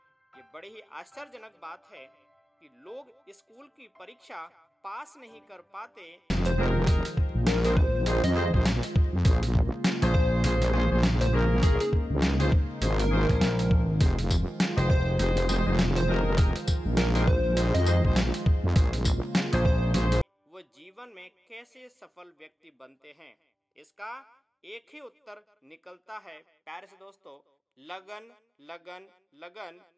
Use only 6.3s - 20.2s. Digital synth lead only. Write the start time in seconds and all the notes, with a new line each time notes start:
6.46 C5
7.47 A#4
7.65 A#4
7.77 C5
8.24 D#5
8.36 D#5
10.14 C5
11.21 C5
11.63 G#4
11.81 G#4
12.99 A#4
14.90 C5
15.97 C5
16.97 A#4
17.15 A#4
17.27 C5
17.74 D#5
17.86 D#5
19.65 C5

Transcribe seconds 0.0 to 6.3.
ये बड़ी ही आश्चर्यजनक बात है कि लोग स्कूल की परीक्षा पास नहीं कर पाते,